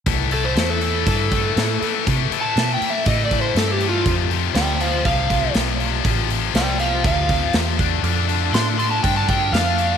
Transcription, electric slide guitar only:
\new Staff \with { instrumentName = "Electric slide guitar" } { \time 4/4 \key a \minor \tempo 4 = 120 r8 a'16 c''8 a'8. a'2 | \tuplet 3/2 { r4 a''8~ a''8 g''8 e''8 dis''8 d''8 c''8 a'8 g'8 f'8~ } | f'16 r8. <d'' g''>8 <c'' f''>8 f''4 r4 | r4 <d'' g''>8 <c'' f''>8 f''4 r4 |
r4 c'''16 r16 c'''16 a''16 g''16 a''16 g''8 f''4 | }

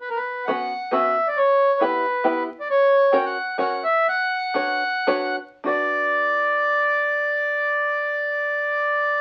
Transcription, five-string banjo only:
\new Staff \with { instrumentName = "Five-string banjo" } { \time 3/4 \key b \minor \tempo 4 = 125 r4 <b cis' fis' b'>8 r8 <b cis' fis' b'>8 r8 | r4 <b e' g' b'>8 r8 <b e' g' b'>8 r8 | r4 <cis' fis' ais' cis''>8 r8 <cis' fis' ais' cis''>8 r8 | r4 <d' fis' b' cis''>8 r8 <d' fis' b' cis''>8 r8 |
<d' fis' b' d''>2.~ | <d' fis' b' d''>2. | }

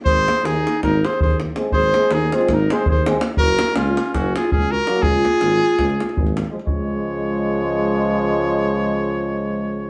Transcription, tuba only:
\new Staff \with { instrumentName = "Tuba" } { \clef bass \time 9/8 \key des \major \tempo 4. = 109 aes,,4 ees,4 aes,,4 ees,4. | aes,,4 ees,4 aes,,4 ees,4. | ges,,4 des,4 ges,,4 des,4. | des,4 aes,,4 des,4 aes,,4. |
des,1~ des,8~ | des,1~ des,8 | }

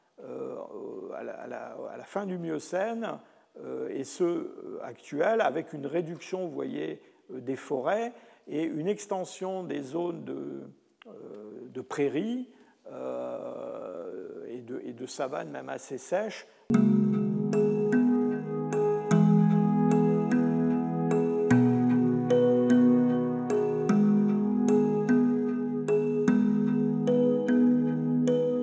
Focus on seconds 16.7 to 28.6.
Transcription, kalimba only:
<<
  \new Staff \with { instrumentName = "Kalimba" } { \time 3/4 \key gis \minor \tempo 4 = 75 gis4 gis'8 b4 gis'8 | gis4 gis'8 b4 gis'8 | b4 b'8 b4 gis'8 | r4 gis'8 b4 gis'8 |
b4 b'8 b4 b'8 | }
  \new Staff \with { instrumentName = "Kalimba" } { \clef bass \time 3/4 \key gis \minor r2. | e2. | b,2. | gis2. |
gis2. | }
>>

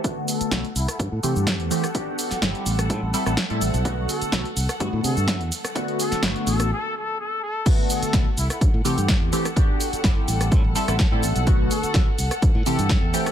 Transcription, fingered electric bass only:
\new Staff \with { instrumentName = "Fingered electric bass" } { \clef bass \time 4/4 \key c \lydian \tempo 4 = 126 r4 b,,16 r16 c,16 r16 g,16 a,16 c16 g,8 e,16 r8 | r4 g,,16 r16 a,,8 a,16 a,,16 r16 a,,16 r16 a,16 a,,16 b,,16~ | b,,8 r8 b,,16 r16 c,16 r16 g,16 a,16 c16 g,8 e,16 r8 | r4 g,,16 r16 a,,8 r2 |
r4 b,,16 r16 c,16 r16 g,16 a,16 c16 g,8 e,16 r8 | r4 g,,16 r16 a,,8 a,16 a,,16 r16 a,,16 r16 a,16 a,,16 b,,16~ | b,,8 r8 b,,16 r16 c,16 r16 g,16 a,16 c16 g,8 e,16 r8 | }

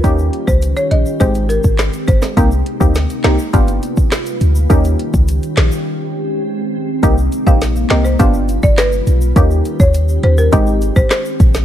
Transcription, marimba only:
\new Staff \with { instrumentName = "Marimba" } { \time 4/4 \key c \minor \tempo 4 = 103 r8. c''16 r16 des''16 ees''16 r16 c''16 r16 bes'16 r8. c''16 r16 | r1 | r1 | r8. f''16 r8 ees''16 c''16 f''16 r8 d''16 b'8. r16 |
r8. des''16 r8 c''16 bes'16 ees''16 r8 c''16 c''8. r16 | }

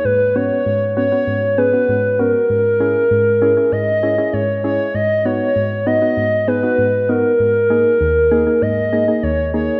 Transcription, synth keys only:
\new Staff \with { instrumentName = "Synth keys" } { \time 4/4 \key gis \minor \tempo 4 = 98 << { r8 <b cis' fis'>8 r8 <b cis' fis'>16 <b cis' fis'>8 r16 <b cis' gis'>16 <b cis' fis'>8 r16 <b cis' fis'>8 | r8 <cis' e' gis'>8 r8 <cis' e' gis'>16 <cis' e' gis'>8 r16 <cis' e' gis'>16 <cis' e' gis'>8 r16 <cis' e' gis'>8 | r8 <b dis' fis'>8 r8 <b dis' fis'>16 <b dis' fis'>8 r16 <b dis' gis'>16 <b dis' fis'>8 r16 <b dis' fis'>8 | r8 <ais dis' gis'>8 r8 <ais dis' gis'>16 <ais dis' gis'>8 r16 <ais dis' gis'>16 <ais dis' gis'>8 r16 <ais dis' gis'>8 | } \\ { gis,4 gis,4 gis,4 gis,4 | gis,4 gis,4 gis,4 gis,4 | gis,4 gis,4 gis,4 gis,4 | gis,4 dis,4 gis,4 dis,4 | } >> }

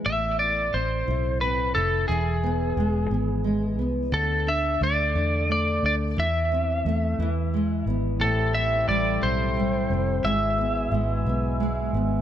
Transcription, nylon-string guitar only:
\new Staff \with { instrumentName = "Nylon-string guitar" } { \time 6/8 \key a \minor \tempo 4. = 59 a,8 e'8 c'8 e'8 c'8 e'8 | e8 b8 gis8 b8 gis8 b8 | d8 d'8 a8 d'8 a8 d'8 | e8 c'8 a8 e8 gis8 b8 |
a,8 c'8 g8 c'8 g8 c'8 | gis,8 b8 gis8 b8 gis8 b8 | }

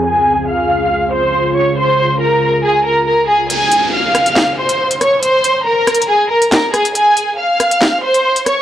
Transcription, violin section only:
\new Staff \with { instrumentName = "Violin section" } { \time 4/4 \key f \minor \tempo 4 = 139 <aes' aes''>4 <f'' f'''>4. <c'' c'''>4 <des'' des'''>8 | <c'' c'''>4 <bes' bes''>4 <aes' aes''>8 <bes' bes''>8 <bes' bes''>8 <aes' aes''>8 | <aes' aes''>4 <f'' f'''>4. <c'' c'''>4 <des'' des'''>8 | <c'' c'''>4 <bes' bes''>4 <aes' aes''>8 <bes' bes''>8 <bes' bes''>8 <aes' aes''>8 |
<aes' aes''>4 <f'' f'''>4. <c'' c'''>4 <des'' des'''>8 | }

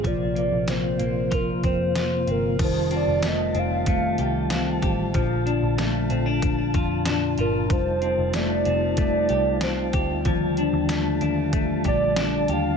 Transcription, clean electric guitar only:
\new Staff \with { instrumentName = "Clean electric guitar" } { \time 4/4 \key bes \major \tempo 4 = 94 f8 bes8 c'8 bes8 f'8 c'8 f'8 c'8 | ees8 c'8 a8 c'8 a8 g'8 c'8 g'8 | f8 d'8 a8 c'16 d'8. f'8 d'8 f'8 | r8 c'8 a8 c'8 a8 g'8 c'8 g'8 |
f8 d'8 a8 d'8 a8 g'8 d'8 g'8 | }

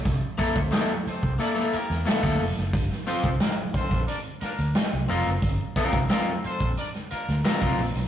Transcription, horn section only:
\new Staff \with { instrumentName = "Horn section" } { \time 4/4 \key g \dorian \tempo 4 = 89 r8. <c' g' a' c''>16 <bes e' g' bes'>16 r16 <c' g' a' c''>8 <d' bes' d''>16 r16 <bes e' g' bes'>8 r4 | r8. <c' f' a' c''>16 <bes d' f' bes'>16 r16 <c' f' a' c''>8 <d' bes' d''>16 r16 <bes d' f' bes'>8 r4 | r8. <c' f' a' c''>16 <bes d' f' bes'>16 r16 <c' f' a' c''>8 <d' bes' d''>16 r16 <bes d' f' bes'>8 r4 | }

